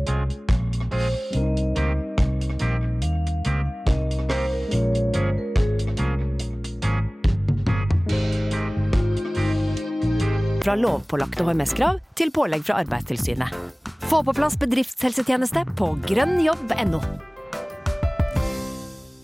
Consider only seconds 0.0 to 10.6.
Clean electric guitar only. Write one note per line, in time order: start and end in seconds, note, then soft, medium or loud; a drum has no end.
0.07 0.22 G#3 medium
0.07 0.22 C4 medium
0.07 0.22 F4 medium
0.07 0.23 G#4 medium
0.91 1.06 G#3 medium
0.91 1.07 C4 medium
0.91 1.07 F4 loud
0.91 1.07 G#4 medium
1.76 1.91 D#3 medium
1.76 1.91 A#3 loud
1.76 1.91 C4 medium
1.76 1.92 G4 loud
2.60 2.75 D#3 medium
2.60 2.75 A#3 medium
2.60 2.76 C4 medium
2.60 2.76 G4 medium
2.84 muted clean electric guitar stroke medium
3.27 muted clean electric guitar stroke soft
3.45 3.60 D#3 medium
3.45 3.60 A#3 medium
3.45 3.61 C4 medium
3.45 3.61 G4 medium
4.29 4.44 D#3 medium
4.29 4.44 A#3 loud
4.29 4.45 C4 medium
4.29 4.45 G4 medium
5.14 5.29 F3 medium
5.14 5.29 A#3 medium
5.14 5.29 C#4 medium
5.14 5.30 G#4 medium
5.98 6.13 F3 medium
5.98 6.13 A#3 medium
5.98 6.14 C#4 loud
5.98 6.14 G#4 medium
6.22 muted clean electric guitar stroke soft
6.64 muted clean electric guitar stroke soft
6.82 6.97 F3 medium
6.82 6.98 A#3 medium
6.82 6.98 C#4 medium
6.82 6.98 G#4 loud
7.67 7.82 F3 medium
7.67 7.82 A#3 medium
7.67 7.83 C#4 medium
7.67 7.83 G#4 medium
8.51 8.66 D#3 medium
8.51 8.67 G#3 medium
8.51 8.67 C4 medium
8.51 8.67 G4 medium
9.36 9.51 D#3 medium
9.36 9.51 G#3 medium
9.36 9.51 C4 medium
9.36 9.52 G4 medium
9.60 muted clean electric guitar stroke soft
10.02 muted clean electric guitar stroke soft
10.20 10.35 D#3 medium
10.20 10.36 G#3 medium
10.20 10.36 C4 medium
10.20 10.36 G4 medium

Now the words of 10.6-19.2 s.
fra lovpålagte HMS-krav til pålegg fra Arbeidstilsynet. Få på plass bedriftshelsetjeneste på grønnjobb.no.